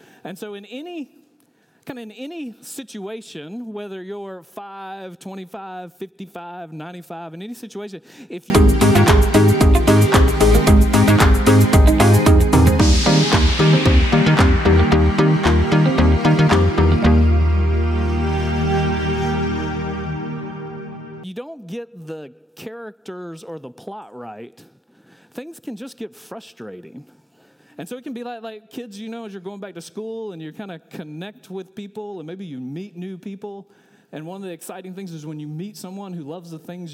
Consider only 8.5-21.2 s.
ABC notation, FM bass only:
X:1
M:4/4
L:1/16
Q:1/4=113
K:Eb
V:1 name="FM bass" clef=bass
A,,,2 A,, A,, A,,,2 A,,2 A,,,2 A,,2 B,,,2 =A,,,2 | A,,,2 A,, A,, A,,,2 A,,2 A,,,2 A,,2 F,,2 _F,,2 | E,,2 E,2 E,,2 E,2 E,,2 E, E, F,,2 _F,,2 | E,,2 E,2 E,,2 E,2 E,,2 E, E, F,,2 _F,,2 |
E,,16- | E,,16 |]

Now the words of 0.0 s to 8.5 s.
And so, in any kind of in any situation, whether you're 5, 25, 55, 95, in any situation, if